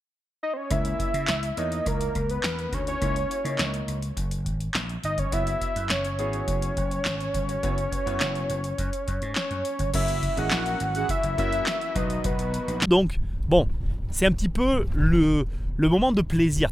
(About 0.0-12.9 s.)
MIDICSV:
0, 0, Header, 1, 7, 480
1, 0, Start_track
1, 0, Tempo, 576923
1, 589, Time_signature, 4, 2, 24, 8
1, 10696, End_track
2, 0, Start_track
2, 0, Title_t, "Analog synth lead"
2, 0, Program_c, 0, 81
2, 357, Note_on_c, 0, 75, 102
2, 445, Note_on_c, 0, 72, 69
2, 457, Note_off_c, 0, 75, 0
2, 472, Note_on_c, 0, 73, 92
2, 485, Note_off_c, 0, 72, 0
2, 594, Note_on_c, 0, 76, 112
2, 607, Note_off_c, 0, 73, 0
2, 1318, Note_on_c, 0, 75, 95
2, 1331, Note_off_c, 0, 76, 0
2, 1559, Note_on_c, 0, 70, 98
2, 1572, Note_off_c, 0, 75, 0
2, 1918, Note_on_c, 0, 71, 93
2, 1930, Note_off_c, 0, 70, 0
2, 2282, Note_on_c, 0, 73, 89
2, 2295, Note_off_c, 0, 71, 0
2, 2392, Note_off_c, 0, 73, 0
2, 2397, Note_on_c, 0, 73, 81
2, 3079, Note_off_c, 0, 73, 0
2, 4199, Note_on_c, 0, 75, 98
2, 4319, Note_on_c, 0, 73, 97
2, 4332, Note_off_c, 0, 75, 0
2, 4438, Note_on_c, 0, 76, 112
2, 4450, Note_off_c, 0, 73, 0
2, 4673, Note_off_c, 0, 76, 0
2, 4680, Note_on_c, 0, 76, 102
2, 4918, Note_on_c, 0, 73, 105
2, 4931, Note_off_c, 0, 76, 0
2, 5153, Note_off_c, 0, 73, 0
2, 5157, Note_on_c, 0, 73, 100
2, 7760, Note_off_c, 0, 73, 0
2, 7794, Note_on_c, 0, 73, 88
2, 8238, Note_off_c, 0, 73, 0
2, 8277, Note_on_c, 0, 76, 114
2, 8641, Note_on_c, 0, 78, 105
2, 8653, Note_off_c, 0, 76, 0
2, 9115, Note_off_c, 0, 78, 0
2, 9119, Note_on_c, 0, 78, 99
2, 9239, Note_on_c, 0, 76, 109
2, 9251, Note_off_c, 0, 78, 0
2, 9474, Note_off_c, 0, 76, 0
2, 9478, Note_on_c, 0, 76, 113
2, 9959, Note_on_c, 0, 75, 100
2, 9972, Note_off_c, 0, 76, 0
2, 10197, Note_on_c, 0, 71, 88
2, 10210, Note_off_c, 0, 75, 0
2, 10673, Note_off_c, 0, 71, 0
2, 10696, End_track
3, 0, Start_track
3, 0, Title_t, "Analog polysynth"
3, 0, Program_c, 1, 90
3, 8627, Note_on_c, 1, 68, 79
3, 8628, Note_on_c, 1, 64, 83
3, 8629, Note_on_c, 1, 61, 77
3, 8724, Note_off_c, 1, 68, 0
3, 8725, Note_off_c, 1, 61, 0
3, 8725, Note_off_c, 1, 64, 0
3, 8752, Note_on_c, 1, 64, 95
3, 8752, Note_on_c, 1, 70, 99
3, 8753, Note_on_c, 1, 66, 92
3, 8847, Note_off_c, 1, 64, 0
3, 8847, Note_off_c, 1, 66, 0
3, 8847, Note_off_c, 1, 70, 0
3, 8873, Note_on_c, 1, 66, 76
3, 8875, Note_on_c, 1, 64, 78
3, 8875, Note_on_c, 1, 70, 88
3, 8967, Note_off_c, 1, 66, 0
3, 8968, Note_off_c, 1, 70, 0
3, 8969, Note_off_c, 1, 64, 0
3, 9115, Note_on_c, 1, 64, 102
3, 9116, Note_on_c, 1, 61, 91
3, 9116, Note_on_c, 1, 68, 114
3, 9208, Note_off_c, 1, 64, 0
3, 9209, Note_off_c, 1, 61, 0
3, 9209, Note_off_c, 1, 68, 0
3, 9468, Note_on_c, 1, 66, 89
3, 9469, Note_on_c, 1, 70, 94
3, 9470, Note_on_c, 1, 64, 81
3, 9565, Note_off_c, 1, 66, 0
3, 9565, Note_off_c, 1, 70, 0
3, 9566, Note_off_c, 1, 64, 0
3, 10551, Note_on_c, 1, 63, 86
3, 10551, Note_on_c, 1, 71, 90
3, 10552, Note_on_c, 1, 66, 85
3, 10646, Note_off_c, 1, 63, 0
3, 10646, Note_off_c, 1, 71, 0
3, 10647, Note_off_c, 1, 66, 0
3, 10670, Note_on_c, 1, 70, 96
3, 10670, Note_on_c, 1, 73, 109
3, 10696, Note_off_c, 1, 70, 0
3, 10696, Note_off_c, 1, 73, 0
3, 10696, End_track
4, 0, Start_track
4, 0, Title_t, "Grand piano"
4, 0, Program_c, 2, 0
4, 585, Note_on_c, 2, 58, 68
4, 586, Note_on_c, 2, 61, 60
4, 589, Note_on_c, 2, 64, 61
4, 591, Note_on_c, 2, 73, 77
4, 902, Note_off_c, 2, 58, 0
4, 903, Note_off_c, 2, 61, 0
4, 905, Note_off_c, 2, 64, 0
4, 906, Note_off_c, 2, 73, 0
4, 1305, Note_on_c, 2, 58, 71
4, 1308, Note_on_c, 2, 63, 68
4, 1310, Note_on_c, 2, 64, 68
4, 1312, Note_on_c, 2, 73, 84
4, 1728, Note_off_c, 2, 58, 0
4, 1729, Note_off_c, 2, 63, 0
4, 1730, Note_off_c, 2, 64, 0
4, 1731, Note_off_c, 2, 73, 0
4, 2386, Note_on_c, 2, 64, 41
4, 2394, Note_on_c, 2, 73, 45
4, 2440, Note_off_c, 2, 64, 0
4, 2444, Note_off_c, 2, 73, 0
4, 2504, Note_on_c, 2, 58, 70
4, 2506, Note_on_c, 2, 63, 62
4, 2507, Note_on_c, 2, 64, 61
4, 2509, Note_on_c, 2, 73, 80
4, 2612, Note_off_c, 2, 58, 0
4, 2613, Note_off_c, 2, 63, 0
4, 2613, Note_off_c, 2, 64, 0
4, 2614, Note_off_c, 2, 73, 0
4, 2741, Note_on_c, 2, 64, 44
4, 2748, Note_on_c, 2, 66, 46
4, 2798, Note_off_c, 2, 64, 0
4, 2801, Note_off_c, 2, 66, 0
4, 2862, Note_on_c, 2, 58, 68
4, 2863, Note_on_c, 2, 63, 67
4, 2866, Note_on_c, 2, 64, 63
4, 2869, Note_on_c, 2, 73, 75
4, 3286, Note_off_c, 2, 58, 0
4, 3287, Note_off_c, 2, 63, 0
4, 3289, Note_off_c, 2, 64, 0
4, 3290, Note_off_c, 2, 73, 0
4, 4427, Note_on_c, 2, 59, 69
4, 4429, Note_on_c, 2, 64, 66
4, 4431, Note_on_c, 2, 66, 68
4, 4432, Note_on_c, 2, 73, 72
4, 4744, Note_off_c, 2, 59, 0
4, 4745, Note_off_c, 2, 64, 0
4, 4745, Note_off_c, 2, 66, 0
4, 4746, Note_off_c, 2, 73, 0
4, 5147, Note_on_c, 2, 59, 72
4, 5148, Note_on_c, 2, 64, 67
4, 5152, Note_on_c, 2, 66, 67
4, 5153, Note_on_c, 2, 68, 80
4, 5569, Note_off_c, 2, 59, 0
4, 5569, Note_off_c, 2, 64, 0
4, 5571, Note_off_c, 2, 66, 0
4, 5572, Note_off_c, 2, 68, 0
4, 6226, Note_on_c, 2, 66, 49
4, 6234, Note_on_c, 2, 73, 54
4, 6280, Note_off_c, 2, 66, 0
4, 6284, Note_off_c, 2, 73, 0
4, 6348, Note_on_c, 2, 59, 80
4, 6350, Note_on_c, 2, 64, 74
4, 6352, Note_on_c, 2, 66, 73
4, 6355, Note_on_c, 2, 73, 91
4, 6454, Note_off_c, 2, 59, 0
4, 6455, Note_off_c, 2, 64, 0
4, 6455, Note_off_c, 2, 66, 0
4, 6457, Note_off_c, 2, 73, 0
4, 6588, Note_on_c, 2, 66, 51
4, 6595, Note_on_c, 2, 71, 53
4, 6641, Note_off_c, 2, 66, 0
4, 6644, Note_off_c, 2, 71, 0
4, 6706, Note_on_c, 2, 59, 84
4, 6706, Note_on_c, 2, 64, 74
4, 6709, Note_on_c, 2, 66, 74
4, 6712, Note_on_c, 2, 73, 91
4, 7128, Note_off_c, 2, 59, 0
4, 7128, Note_off_c, 2, 64, 0
4, 7130, Note_off_c, 2, 66, 0
4, 7131, Note_off_c, 2, 73, 0
4, 8265, Note_on_c, 2, 58, 80
4, 8267, Note_on_c, 2, 61, 67
4, 8268, Note_on_c, 2, 64, 67
4, 8271, Note_on_c, 2, 66, 72
4, 8272, Note_on_c, 2, 73, 89
4, 8425, Note_off_c, 2, 58, 0
4, 8426, Note_off_c, 2, 61, 0
4, 8426, Note_off_c, 2, 64, 0
4, 8428, Note_off_c, 2, 66, 0
4, 8428, Note_off_c, 2, 73, 0
4, 8624, Note_on_c, 2, 58, 70
4, 8626, Note_on_c, 2, 61, 69
4, 8626, Note_on_c, 2, 64, 66
4, 8627, Note_on_c, 2, 66, 70
4, 8630, Note_on_c, 2, 75, 77
4, 8995, Note_off_c, 2, 58, 0
4, 8996, Note_off_c, 2, 61, 0
4, 8996, Note_off_c, 2, 64, 0
4, 8996, Note_off_c, 2, 66, 0
4, 8998, Note_off_c, 2, 75, 0
4, 9463, Note_on_c, 2, 58, 79
4, 9465, Note_on_c, 2, 61, 70
4, 9468, Note_on_c, 2, 64, 74
4, 9469, Note_on_c, 2, 66, 73
4, 9469, Note_on_c, 2, 73, 86
4, 9782, Note_off_c, 2, 58, 0
4, 9783, Note_off_c, 2, 61, 0
4, 9784, Note_off_c, 2, 64, 0
4, 9785, Note_off_c, 2, 66, 0
4, 9785, Note_off_c, 2, 73, 0
4, 9944, Note_on_c, 2, 54, 81
4, 9946, Note_on_c, 2, 59, 74
4, 9949, Note_on_c, 2, 63, 78
4, 9949, Note_on_c, 2, 66, 76
4, 9952, Note_on_c, 2, 71, 89
4, 10696, Note_off_c, 2, 54, 0
4, 10696, Note_off_c, 2, 59, 0
4, 10696, Note_off_c, 2, 63, 0
4, 10696, Note_off_c, 2, 66, 0
4, 10696, Note_off_c, 2, 71, 0
4, 10696, End_track
5, 0, Start_track
5, 0, Title_t, "Analog synth pad"
5, 0, Program_c, 3, 89
5, 8267, Note_on_c, 3, 54, 66
5, 8267, Note_on_c, 3, 66, 80
5, 8268, Note_on_c, 3, 52, 73
5, 8269, Note_on_c, 3, 61, 66
5, 9931, Note_off_c, 3, 52, 0
5, 9932, Note_off_c, 3, 61, 0
5, 9945, Note_on_c, 3, 47, 73
5, 9946, Note_on_c, 3, 51, 81
5, 10696, Note_off_c, 3, 47, 0
5, 10696, Note_off_c, 3, 51, 0
5, 10696, Note_off_c, 3, 54, 0
5, 10696, Note_off_c, 3, 66, 0
5, 10696, End_track
6, 0, Start_track
6, 0, Title_t, "Slap bass"
6, 0, Program_c, 4, 36
6, 587, Note_on_c, 4, 37, 95
6, 770, Note_off_c, 4, 37, 0
6, 947, Note_on_c, 4, 49, 84
6, 1039, Note_off_c, 4, 49, 0
6, 1068, Note_on_c, 4, 37, 82
6, 1251, Note_off_c, 4, 37, 0
6, 1308, Note_on_c, 4, 40, 80
6, 1491, Note_off_c, 4, 40, 0
6, 1548, Note_on_c, 4, 37, 86
6, 1731, Note_off_c, 4, 37, 0
6, 1792, Note_on_c, 4, 37, 91
6, 1973, Note_off_c, 4, 37, 0
6, 2028, Note_on_c, 4, 40, 96
6, 2210, Note_off_c, 4, 40, 0
6, 2266, Note_on_c, 4, 38, 88
6, 2449, Note_off_c, 4, 38, 0
6, 2509, Note_on_c, 4, 37, 95
6, 2691, Note_off_c, 4, 37, 0
6, 2867, Note_on_c, 4, 49, 78
6, 2959, Note_off_c, 4, 49, 0
6, 2987, Note_on_c, 4, 37, 86
6, 3170, Note_off_c, 4, 37, 0
6, 3226, Note_on_c, 4, 37, 72
6, 3410, Note_off_c, 4, 37, 0
6, 3468, Note_on_c, 4, 30, 90
6, 3712, Note_off_c, 4, 30, 0
6, 3712, Note_on_c, 4, 32, 82
6, 3893, Note_off_c, 4, 32, 0
6, 3949, Note_on_c, 4, 34, 91
6, 4131, Note_off_c, 4, 34, 0
6, 4190, Note_on_c, 4, 31, 89
6, 4372, Note_off_c, 4, 31, 0
6, 4430, Note_on_c, 4, 30, 103
6, 4612, Note_off_c, 4, 30, 0
6, 4792, Note_on_c, 4, 42, 77
6, 4908, Note_on_c, 4, 30, 93
6, 4921, Note_off_c, 4, 42, 0
6, 5148, Note_off_c, 4, 30, 0
6, 5148, Note_on_c, 4, 32, 87
6, 5331, Note_off_c, 4, 32, 0
6, 5389, Note_on_c, 4, 30, 91
6, 5571, Note_off_c, 4, 30, 0
6, 5632, Note_on_c, 4, 30, 84
6, 5813, Note_off_c, 4, 30, 0
6, 5871, Note_on_c, 4, 32, 89
6, 6052, Note_off_c, 4, 32, 0
6, 6109, Note_on_c, 4, 31, 83
6, 6291, Note_off_c, 4, 31, 0
6, 6351, Note_on_c, 4, 30, 111
6, 6532, Note_off_c, 4, 30, 0
6, 6711, Note_on_c, 4, 42, 80
6, 6801, Note_off_c, 4, 42, 0
6, 6832, Note_on_c, 4, 30, 92
6, 7013, Note_off_c, 4, 30, 0
6, 7070, Note_on_c, 4, 30, 85
6, 7252, Note_off_c, 4, 30, 0
6, 7308, Note_on_c, 4, 42, 97
6, 7400, Note_off_c, 4, 42, 0
6, 7552, Note_on_c, 4, 42, 90
6, 7642, Note_off_c, 4, 42, 0
6, 7671, Note_on_c, 4, 44, 85
6, 7761, Note_off_c, 4, 44, 0
6, 7910, Note_on_c, 4, 42, 85
6, 8001, Note_off_c, 4, 42, 0
6, 8147, Note_on_c, 4, 31, 74
6, 8239, Note_off_c, 4, 31, 0
6, 8268, Note_on_c, 4, 30, 101
6, 8542, Note_off_c, 4, 30, 0
6, 8630, Note_on_c, 4, 32, 83
6, 8721, Note_off_c, 4, 32, 0
6, 8752, Note_on_c, 4, 34, 103
6, 8933, Note_off_c, 4, 34, 0
6, 8990, Note_on_c, 4, 32, 89
6, 9172, Note_off_c, 4, 32, 0
6, 9349, Note_on_c, 4, 30, 102
6, 9440, Note_off_c, 4, 30, 0
6, 9469, Note_on_c, 4, 42, 102
6, 9651, Note_off_c, 4, 42, 0
6, 9946, Note_on_c, 4, 35, 99
6, 10129, Note_off_c, 4, 35, 0
6, 10188, Note_on_c, 4, 35, 109
6, 10461, Note_off_c, 4, 35, 0
6, 10548, Note_on_c, 4, 34, 86
6, 10639, Note_off_c, 4, 34, 0
6, 10665, Note_on_c, 4, 35, 98
6, 10696, Note_off_c, 4, 35, 0
6, 10696, End_track
7, 0, Start_track
7, 0, Title_t, "Drums"
7, 587, Note_on_c, 9, 36, 104
7, 587, Note_on_c, 9, 42, 83
7, 670, Note_off_c, 9, 42, 0
7, 671, Note_off_c, 9, 36, 0
7, 706, Note_on_c, 9, 42, 52
7, 789, Note_off_c, 9, 42, 0
7, 827, Note_on_c, 9, 36, 88
7, 830, Note_on_c, 9, 42, 64
7, 910, Note_off_c, 9, 36, 0
7, 914, Note_off_c, 9, 42, 0
7, 950, Note_on_c, 9, 42, 53
7, 1034, Note_off_c, 9, 42, 0
7, 1064, Note_on_c, 9, 39, 82
7, 1068, Note_on_c, 9, 42, 94
7, 1069, Note_on_c, 9, 38, 97
7, 1147, Note_off_c, 9, 39, 0
7, 1151, Note_off_c, 9, 42, 0
7, 1152, Note_off_c, 9, 38, 0
7, 1189, Note_on_c, 9, 42, 51
7, 1272, Note_off_c, 9, 42, 0
7, 1308, Note_on_c, 9, 42, 64
7, 1392, Note_off_c, 9, 42, 0
7, 1429, Note_on_c, 9, 42, 51
7, 1513, Note_off_c, 9, 42, 0
7, 1547, Note_on_c, 9, 36, 98
7, 1550, Note_on_c, 9, 42, 75
7, 1631, Note_off_c, 9, 36, 0
7, 1633, Note_off_c, 9, 42, 0
7, 1669, Note_on_c, 9, 42, 59
7, 1752, Note_off_c, 9, 42, 0
7, 1791, Note_on_c, 9, 36, 81
7, 1791, Note_on_c, 9, 42, 66
7, 1874, Note_off_c, 9, 36, 0
7, 1874, Note_off_c, 9, 42, 0
7, 1910, Note_on_c, 9, 42, 45
7, 1993, Note_off_c, 9, 42, 0
7, 2027, Note_on_c, 9, 39, 92
7, 2032, Note_on_c, 9, 38, 113
7, 2032, Note_on_c, 9, 42, 91
7, 2110, Note_off_c, 9, 39, 0
7, 2115, Note_off_c, 9, 38, 0
7, 2116, Note_off_c, 9, 42, 0
7, 2152, Note_on_c, 9, 42, 44
7, 2236, Note_off_c, 9, 42, 0
7, 2266, Note_on_c, 9, 36, 86
7, 2269, Note_on_c, 9, 42, 76
7, 2349, Note_off_c, 9, 36, 0
7, 2352, Note_off_c, 9, 42, 0
7, 2389, Note_on_c, 9, 42, 58
7, 2472, Note_off_c, 9, 42, 0
7, 2509, Note_on_c, 9, 36, 103
7, 2510, Note_on_c, 9, 42, 89
7, 2592, Note_off_c, 9, 36, 0
7, 2593, Note_off_c, 9, 42, 0
7, 2630, Note_on_c, 9, 42, 54
7, 2713, Note_off_c, 9, 42, 0
7, 2754, Note_on_c, 9, 42, 68
7, 2837, Note_off_c, 9, 42, 0
7, 2874, Note_on_c, 9, 42, 54
7, 2957, Note_off_c, 9, 42, 0
7, 2984, Note_on_c, 9, 39, 80
7, 2989, Note_on_c, 9, 38, 104
7, 2989, Note_on_c, 9, 42, 98
7, 3068, Note_off_c, 9, 39, 0
7, 3072, Note_off_c, 9, 42, 0
7, 3073, Note_off_c, 9, 38, 0
7, 3109, Note_on_c, 9, 42, 45
7, 3193, Note_off_c, 9, 42, 0
7, 3229, Note_on_c, 9, 42, 68
7, 3313, Note_off_c, 9, 42, 0
7, 3348, Note_on_c, 9, 42, 48
7, 3432, Note_off_c, 9, 42, 0
7, 3468, Note_on_c, 9, 36, 100
7, 3470, Note_on_c, 9, 42, 82
7, 3551, Note_off_c, 9, 36, 0
7, 3553, Note_off_c, 9, 42, 0
7, 3588, Note_on_c, 9, 42, 57
7, 3672, Note_off_c, 9, 42, 0
7, 3711, Note_on_c, 9, 36, 85
7, 3712, Note_on_c, 9, 42, 61
7, 3794, Note_off_c, 9, 36, 0
7, 3795, Note_off_c, 9, 42, 0
7, 3831, Note_on_c, 9, 42, 45
7, 3914, Note_off_c, 9, 42, 0
7, 3948, Note_on_c, 9, 39, 91
7, 3953, Note_on_c, 9, 38, 104
7, 3953, Note_on_c, 9, 42, 89
7, 4031, Note_off_c, 9, 39, 0
7, 4036, Note_off_c, 9, 38, 0
7, 4037, Note_off_c, 9, 42, 0
7, 4072, Note_on_c, 9, 42, 43
7, 4155, Note_off_c, 9, 42, 0
7, 4189, Note_on_c, 9, 42, 69
7, 4272, Note_off_c, 9, 42, 0
7, 4308, Note_on_c, 9, 36, 89
7, 4308, Note_on_c, 9, 42, 58
7, 4391, Note_off_c, 9, 42, 0
7, 4392, Note_off_c, 9, 36, 0
7, 4429, Note_on_c, 9, 36, 108
7, 4429, Note_on_c, 9, 42, 90
7, 4512, Note_off_c, 9, 42, 0
7, 4513, Note_off_c, 9, 36, 0
7, 4550, Note_on_c, 9, 42, 54
7, 4633, Note_off_c, 9, 42, 0
7, 4668, Note_on_c, 9, 36, 84
7, 4672, Note_on_c, 9, 42, 67
7, 4751, Note_off_c, 9, 36, 0
7, 4755, Note_off_c, 9, 42, 0
7, 4793, Note_on_c, 9, 42, 57
7, 4876, Note_off_c, 9, 42, 0
7, 4905, Note_on_c, 9, 39, 78
7, 4910, Note_on_c, 9, 38, 97
7, 4910, Note_on_c, 9, 42, 99
7, 4989, Note_off_c, 9, 39, 0
7, 4993, Note_off_c, 9, 42, 0
7, 4994, Note_off_c, 9, 38, 0
7, 5030, Note_on_c, 9, 42, 52
7, 5113, Note_off_c, 9, 42, 0
7, 5148, Note_on_c, 9, 42, 65
7, 5232, Note_off_c, 9, 42, 0
7, 5268, Note_on_c, 9, 42, 47
7, 5352, Note_off_c, 9, 42, 0
7, 5389, Note_on_c, 9, 36, 102
7, 5390, Note_on_c, 9, 42, 79
7, 5472, Note_off_c, 9, 36, 0
7, 5473, Note_off_c, 9, 42, 0
7, 5511, Note_on_c, 9, 42, 60
7, 5594, Note_off_c, 9, 42, 0
7, 5633, Note_on_c, 9, 36, 87
7, 5633, Note_on_c, 9, 42, 62
7, 5716, Note_off_c, 9, 36, 0
7, 5716, Note_off_c, 9, 42, 0
7, 5752, Note_on_c, 9, 42, 48
7, 5835, Note_off_c, 9, 42, 0
7, 5869, Note_on_c, 9, 39, 87
7, 5874, Note_on_c, 9, 38, 110
7, 5874, Note_on_c, 9, 42, 85
7, 5952, Note_off_c, 9, 39, 0
7, 5957, Note_off_c, 9, 38, 0
7, 5958, Note_off_c, 9, 42, 0
7, 5994, Note_on_c, 9, 42, 43
7, 6077, Note_off_c, 9, 42, 0
7, 6108, Note_on_c, 9, 36, 90
7, 6110, Note_on_c, 9, 42, 77
7, 6191, Note_off_c, 9, 36, 0
7, 6193, Note_off_c, 9, 42, 0
7, 6231, Note_on_c, 9, 42, 60
7, 6314, Note_off_c, 9, 42, 0
7, 6350, Note_on_c, 9, 42, 88
7, 6351, Note_on_c, 9, 36, 112
7, 6434, Note_off_c, 9, 36, 0
7, 6434, Note_off_c, 9, 42, 0
7, 6472, Note_on_c, 9, 42, 52
7, 6555, Note_off_c, 9, 42, 0
7, 6589, Note_on_c, 9, 36, 87
7, 6593, Note_on_c, 9, 42, 62
7, 6673, Note_off_c, 9, 36, 0
7, 6676, Note_off_c, 9, 42, 0
7, 6715, Note_on_c, 9, 42, 55
7, 6798, Note_off_c, 9, 42, 0
7, 6826, Note_on_c, 9, 39, 80
7, 6830, Note_on_c, 9, 42, 97
7, 6831, Note_on_c, 9, 38, 98
7, 6909, Note_off_c, 9, 39, 0
7, 6913, Note_off_c, 9, 42, 0
7, 6914, Note_off_c, 9, 38, 0
7, 6951, Note_on_c, 9, 42, 44
7, 7034, Note_off_c, 9, 42, 0
7, 7069, Note_on_c, 9, 42, 71
7, 7152, Note_off_c, 9, 42, 0
7, 7188, Note_on_c, 9, 42, 49
7, 7271, Note_off_c, 9, 42, 0
7, 7308, Note_on_c, 9, 36, 102
7, 7309, Note_on_c, 9, 42, 80
7, 7391, Note_off_c, 9, 36, 0
7, 7392, Note_off_c, 9, 42, 0
7, 7430, Note_on_c, 9, 42, 58
7, 7513, Note_off_c, 9, 42, 0
7, 7551, Note_on_c, 9, 42, 59
7, 7552, Note_on_c, 9, 36, 84
7, 7635, Note_off_c, 9, 36, 0
7, 7635, Note_off_c, 9, 42, 0
7, 7670, Note_on_c, 9, 42, 46
7, 7753, Note_off_c, 9, 42, 0
7, 7786, Note_on_c, 9, 39, 95
7, 7791, Note_on_c, 9, 38, 111
7, 7791, Note_on_c, 9, 42, 82
7, 7869, Note_off_c, 9, 39, 0
7, 7874, Note_off_c, 9, 38, 0
7, 7874, Note_off_c, 9, 42, 0
7, 7910, Note_on_c, 9, 42, 42
7, 7993, Note_off_c, 9, 42, 0
7, 8028, Note_on_c, 9, 42, 75
7, 8111, Note_off_c, 9, 42, 0
7, 8147, Note_on_c, 9, 36, 87
7, 8147, Note_on_c, 9, 42, 58
7, 8230, Note_off_c, 9, 42, 0
7, 8231, Note_off_c, 9, 36, 0
7, 8267, Note_on_c, 9, 42, 92
7, 8267, Note_on_c, 9, 49, 95
7, 8268, Note_on_c, 9, 36, 112
7, 8350, Note_off_c, 9, 42, 0
7, 8350, Note_off_c, 9, 49, 0
7, 8351, Note_off_c, 9, 36, 0
7, 8388, Note_on_c, 9, 42, 62
7, 8472, Note_off_c, 9, 42, 0
7, 8507, Note_on_c, 9, 36, 93
7, 8510, Note_on_c, 9, 42, 74
7, 8591, Note_off_c, 9, 36, 0
7, 8593, Note_off_c, 9, 42, 0
7, 8631, Note_on_c, 9, 42, 61
7, 8714, Note_off_c, 9, 42, 0
7, 8744, Note_on_c, 9, 39, 94
7, 8748, Note_on_c, 9, 42, 103
7, 8749, Note_on_c, 9, 38, 107
7, 8827, Note_off_c, 9, 39, 0
7, 8832, Note_off_c, 9, 38, 0
7, 8832, Note_off_c, 9, 42, 0
7, 8868, Note_on_c, 9, 42, 54
7, 8951, Note_off_c, 9, 42, 0
7, 8987, Note_on_c, 9, 42, 74
7, 9070, Note_off_c, 9, 42, 0
7, 9109, Note_on_c, 9, 42, 51
7, 9192, Note_off_c, 9, 42, 0
7, 9227, Note_on_c, 9, 36, 110
7, 9228, Note_on_c, 9, 42, 82
7, 9310, Note_off_c, 9, 36, 0
7, 9312, Note_off_c, 9, 42, 0
7, 9347, Note_on_c, 9, 42, 62
7, 9431, Note_off_c, 9, 42, 0
7, 9470, Note_on_c, 9, 36, 93
7, 9471, Note_on_c, 9, 42, 68
7, 9553, Note_off_c, 9, 36, 0
7, 9554, Note_off_c, 9, 42, 0
7, 9589, Note_on_c, 9, 42, 53
7, 9672, Note_off_c, 9, 42, 0
7, 9706, Note_on_c, 9, 39, 93
7, 9711, Note_on_c, 9, 38, 123
7, 9711, Note_on_c, 9, 42, 97
7, 9789, Note_off_c, 9, 39, 0
7, 9794, Note_off_c, 9, 38, 0
7, 9794, Note_off_c, 9, 42, 0
7, 9830, Note_on_c, 9, 42, 47
7, 9913, Note_off_c, 9, 42, 0
7, 9945, Note_on_c, 9, 36, 104
7, 9947, Note_on_c, 9, 42, 79
7, 10028, Note_off_c, 9, 36, 0
7, 10031, Note_off_c, 9, 42, 0
7, 10067, Note_on_c, 9, 42, 60
7, 10150, Note_off_c, 9, 42, 0
7, 10186, Note_on_c, 9, 42, 97
7, 10187, Note_on_c, 9, 36, 125
7, 10269, Note_off_c, 9, 42, 0
7, 10271, Note_off_c, 9, 36, 0
7, 10308, Note_on_c, 9, 42, 57
7, 10391, Note_off_c, 9, 42, 0
7, 10432, Note_on_c, 9, 42, 73
7, 10515, Note_off_c, 9, 42, 0
7, 10552, Note_on_c, 9, 42, 55
7, 10635, Note_off_c, 9, 42, 0
7, 10663, Note_on_c, 9, 39, 88
7, 10667, Note_on_c, 9, 42, 106
7, 10668, Note_on_c, 9, 38, 108
7, 10696, Note_off_c, 9, 38, 0
7, 10696, Note_off_c, 9, 39, 0
7, 10696, Note_off_c, 9, 42, 0
7, 10696, End_track
0, 0, End_of_file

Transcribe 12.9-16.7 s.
Donc, bon, c'est un petit peu le, moment de plaisir.